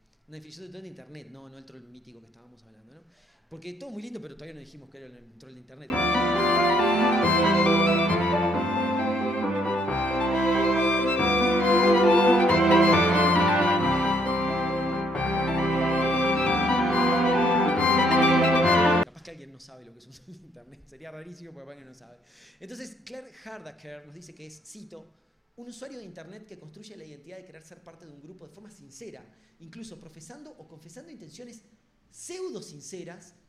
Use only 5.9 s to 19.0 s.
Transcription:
<<
  \new Staff \with { instrumentName = "Violin" } { \time 3/4 \key c \major \tempo 4 = 138 d'''8 b''8 c'''8. b''16 a''8. g''16 | c'''8 b''16 c'''16 d'''8 e'''16 d'''16 c'''16 b''16 a''8 | a''4 g''4 r16 a''16 b''16 a''16 | g''8. a''16 b''8. c'''16 d'''8. e'''16 |
d'''4 c'''8. b''16 a''8. g''16 | c'''8 b''16 c'''16 d'''8 c'''8 b''16 a''16 b''8 | b''4 c'''4. r8 | g''8. a''16 b''8. c'''16 d'''8. e'''16 |
d'''8 b''8 c'''8. b''16 a''8. g''16 | c'''8 b''16 c'''16 d'''8 e'''16 d'''16 c'''16 b''16 a''8 | }
  \new Staff \with { instrumentName = "Violin" } { \time 3/4 \key c \major d''2 d''4 | c''4 b'4 a'4 | c''2 b'8 r8 | c''2. |
b'2. | c''4 a'4 g'4 | g'4 g'4. r8 | g'2.~ |
g'2. | g'2 f'4 | }
  \new Staff \with { instrumentName = "Grand piano" } { \time 3/4 \key c \major d,8 b8 g'8 f''8 g'8 b8 | e,8 g8 g'8 e''8 f,8 <f' d''>8 | g,8 c'8 e'8 g'8 g,8 <d' g'>8 | c,8 c'8 e'8 g'8 e'8 c'8 |
d,8 b8 f'8 g'8 f'8 b8 | e,8 <e' g'>8 f,8 <d' f'>8 g,8 <d' f'>8 | c,8 g8 c'8 e'8 c'8 g8 | c,16 g16 c'16 e'16 g'16 c''16 e''16 c''16 g'16 c'16 g16 g,16 |
d,16 g16 b16 f'16 g'16 b'16 f''16 b'16 g'16 b16 g16 d16 | e,16 g16 c'16 e'16 g'16 c''16 e''16 c''16 f,16 a16 d'16 a16 | }
  \new Staff \with { instrumentName = "Viola" } { \time 3/4 \key c \major f'2. | e'4 e'4 f'4 | c'2 d'8 r8 | e'2. |
f'2. | e'4 d'4 d'4 | c'4 c'4. r8 | c'2. |
b2. | c'2 d'4 | }
  \new Staff \with { instrumentName = "Cello" } { \clef bass \time 3/4 \key c \major f4 f4 a4 | g2 f4 | a2 g8 r8 | g2. |
g2. | g4 f4 f4 | e4 e4. r8 | e2. |
f2. | e2 f4 | }
>>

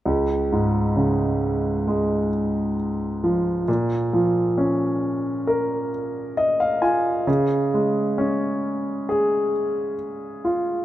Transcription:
<<
  \new Staff \with { instrumentName = "Grand piano" } { \time 4/4 \key des \major \tempo 4 = 66 r1 | r2. ees''16 f''16 aes''8 | r1 | }
  \new Staff \with { instrumentName = "Grand piano" } { \clef bass \time 4/4 \key des \major des,8 aes,8 des4 aes4. f8 | bes,8 f8 des'4 bes'4. f'8 | des8 aes8 des'4 aes'4. f'8 | }
>>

